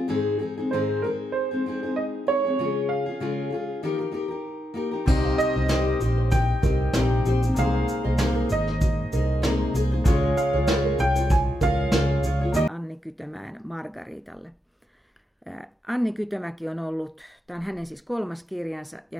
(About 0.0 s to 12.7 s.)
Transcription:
0.08 steel-string acoustic guitar G#2 D#3 G#3 C4 D#4 G#4
0.39 steel-string acoustic guitar G#3 C4 D#4 G#4
0.57 steel-string acoustic guitar G#3 C4 D#4 G#4
0.71 steel-string acoustic guitar G#2 D#3 G#3 C4 D#4, upright piano C5
0.75 steel-string acoustic guitar G#4
1.02 steel-string acoustic guitar G#3 C4 D#4, upright piano A#4
1.07 steel-string acoustic guitar G#4
1.32 upright piano C5
1.51 steel-string acoustic guitar G#3 C4 D#4 G#4
1.66 steel-string acoustic guitar G#3 C4 D#4 G#4
1.83 steel-string acoustic guitar G#3 C4 D#4 G#4
1.96 upright piano D#5
2.27 steel-string acoustic guitar G#3 C4 D#4 G#4, upright piano C#5
2.44 steel-string acoustic guitar G#3 C4 D#4 G#4
2.59 steel-string acoustic guitar C#3 G#3 C#4 F4 G#4
2.89 upright piano F5
3.06 steel-string acoustic guitar C#4 F4 G#4
3.20 steel-string acoustic guitar C#3 G#3 C#4 F4 G#4
3.51 steel-string acoustic guitar G#3 C#4 F4 G#4
3.83 steel-string acoustic guitar D#3 A#3 D#4 G4 A#4
3.99 steel-string acoustic guitar D#4 G4 A#4
4.12 steel-string acoustic guitar A#3 D#4 G4 A#4
4.28 steel-string acoustic guitar D#4 G4 A#4
4.74 steel-string acoustic guitar A#3 D#4 G4 A#4
4.91 steel-string acoustic guitar D#4 G4 A#4
5.06 fretless electric bass C2, steel-string acoustic guitar C3 G3 C4 D#4 G4 C5, grand piano C4 G4, kick, crash
5.10 grand piano D#5
5.25 nylon-string guitar F5
5.38 upright piano D#5, shaker
5.56 fretless electric bass C2, steel-string acoustic guitar C4 D#4 G4 C5, nylon-string guitar D#5
5.68 steel-string acoustic guitar C3 G3 C4 D#4 G4 C5, snare, shaker
5.87 nylon-string guitar A#4
6.00 fretless electric bass A#1, steel-string acoustic guitar C4 D#4 G4 C5, shaker
6.18 nylon-string guitar C5
6.31 upright piano G5, kick, shaker
6.62 fretless electric bass C2, steel-string acoustic guitar C4 D#4 G4 C5, grand piano C4 G4 D#5, nylon-string guitar A#4, kick, shaker
6.93 fretless electric bass A#1, steel-string acoustic guitar C3 G3 C4 D#4 G4 C5, snare, shaker
7.25 fretless electric bass A#1, steel-string acoustic guitar C4 D#4 G4 C5, shaker
7.43 steel-string acoustic guitar C4 D#4 G4 C5, shaker
7.54 fretless electric bass C2, steel-string acoustic guitar C3 G#3 A#3 D#4 C5, grand piano A#3 G#4, shaker
7.59 steel-string acoustic guitar G#4, grand piano C5, upright piano F5
7.74 nylon-string guitar F5
7.88 shaker
8.04 fretless electric bass C2, steel-string acoustic guitar A#3 D#4 G#4 C5, nylon-string guitar D#5
8.18 steel-string acoustic guitar C3 G#3 A#3 D#4 G#4 C5, snare, shaker
8.36 nylon-string guitar A#4
8.49 fretless electric bass G#1, steel-string acoustic guitar A#3 D#4 G#4 C5, upright piano D#5, shaker
8.67 nylon-string guitar C5, snare
8.81 kick, shaker
9.12 fretless electric bass C2, steel-string acoustic guitar A#3 D#4 G#4 C5, nylon-string guitar A#4, shaker
9.42 steel-string acoustic guitar C3 G#3 A#3 D#4 G#4 C5, snare, shaker
9.74 fretless electric bass C2, steel-string acoustic guitar A#3 D#4 G#4 C5, shaker
9.92 steel-string acoustic guitar A#3 D#4 G#4 C5
10.04 fretless electric bass C#2, steel-string acoustic guitar C#3 C#4 F4 G#4 C#5, grand piano G#3 F4, kick, shaker
10.08 grand piano C#5
10.23 nylon-string guitar D#5
10.37 upright piano F5, shaker
10.53 fretless electric bass C#2, steel-string acoustic guitar F4 G#4 C#5, nylon-string guitar C#5
10.67 steel-string acoustic guitar C#3 C#4 F4 G#4 C#5, snare, shaker
10.85 nylon-string guitar A#4
10.99 fretless electric bass C2, steel-string acoustic guitar C#4 F4 G#4 C#5, upright piano G5, shaker
11.16 steel-string acoustic guitar F4 G#4 C#5, nylon-string guitar C5, shaker
11.30 upright piano G#5, kick, shaker
11.61 fretless electric bass C#2, steel-string acoustic guitar C#4 F4 G#4 C#5, nylon-string guitar A#4, upright piano F5, kick, shaker
11.92 fretless electric bass C#2, steel-string acoustic guitar C#3 C#4 F4 G#4 C#5, snare, shaker
12.23 fretless electric bass C#2, steel-string acoustic guitar C#4 F4 G#4, shaker
12.27 steel-string acoustic guitar C#5
12.41 steel-string acoustic guitar F4 G#4 C#5
12.52 fretless electric bass D#2, steel-string acoustic guitar D#3 G3 A#3 D#4 D#5, grand piano A#3 G4 D#5, upright piano D#5, shaker
12.56 steel-string acoustic guitar G4

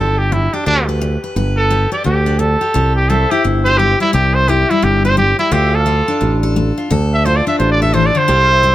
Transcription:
Already playing: fingered electric bass G1, steel-string acoustic guitar G3 G4
0.00 trumpet A4
0.18 trumpet G4
0.32 steel-string acoustic guitar D4, trumpet E4
0.53 trumpet D4, steel-string acoustic guitar G4
0.66 fingered electric bass D2, steel-string acoustic guitar D3, trumpet D4
0.89 steel-string acoustic guitar B4
1.01 steel-string acoustic guitar D4
1.24 steel-string acoustic guitar B4
1.36 fingered electric bass G1, steel-string acoustic guitar G3 B4
1.57 trumpet A4
1.71 steel-string acoustic guitar D4 G4
1.92 steel-string acoustic guitar G4, trumpet D5
2.04 fingered electric bass D2, steel-string acoustic guitar D3, trumpet G4
2.26 steel-string acoustic guitar D4
2.39 steel-string acoustic guitar D4, trumpet A4
2.61 steel-string acoustic guitar G4
2.74 fingered electric bass C2, steel-string acoustic guitar C3 G4
2.96 trumpet G4
3.09 steel-string acoustic guitar G3 G4, pedal steel guitar G4 C5 E5, trumpet A4
3.31 steel-string acoustic guitar E4, trumpet G4
3.44 fingered electric bass G1, steel-string acoustic guitar C3
3.65 steel-string acoustic guitar G4, trumpet C5
3.78 steel-string acoustic guitar G3, trumpet G4
4.00 steel-string acoustic guitar G3, trumpet E4
4.13 fingered electric bass C2, steel-string acoustic guitar C3 E4, trumpet G4
4.35 trumpet C5
4.48 steel-string acoustic guitar G3 E4, trumpet G4
4.70 steel-string acoustic guitar G3, trumpet E4
4.82 fingered electric bass G1, steel-string acoustic guitar C3, trumpet G4
5.05 steel-string acoustic guitar G4, trumpet C5
5.17 steel-string acoustic guitar G3, trumpet G4
5.39 steel-string acoustic guitar G3, trumpet E4
5.52 fingered electric bass D2, steel-string acoustic guitar D3 F4, pedal steel guitar G4 D5 E5, trumpet G4
5.74 trumpet A4, pedal steel guitar A4 F5
5.86 steel-string acoustic guitar A3 F4
6.08 steel-string acoustic guitar D4
6.21 fingered electric bass A1, steel-string acoustic guitar A2
6.43 steel-string acoustic guitar A4
6.56 steel-string acoustic guitar A3
6.78 steel-string acoustic guitar F4
6.91 fingered electric bass D2, steel-string acoustic guitar D3 A4
7.14 trumpet E5
7.25 steel-string acoustic guitar A3 F4, trumpet C5
7.36 trumpet D5
7.47 steel-string acoustic guitar D4, trumpet E5
7.59 fingered electric bass A1, steel-string acoustic guitar A2, trumpet C5
7.72 trumpet D5
7.82 steel-string acoustic guitar A4, trumpet E5
7.94 steel-string acoustic guitar E3, trumpet C5
8.06 trumpet D5
8.15 steel-string acoustic guitar D3, trumpet C5
8.28 fingered electric bass C2, steel-string acoustic guitar C3 G4, pedal steel guitar A4 C5 F5
8.51 pedal steel guitar G4 E5
8.63 steel-string acoustic guitar G3 G4

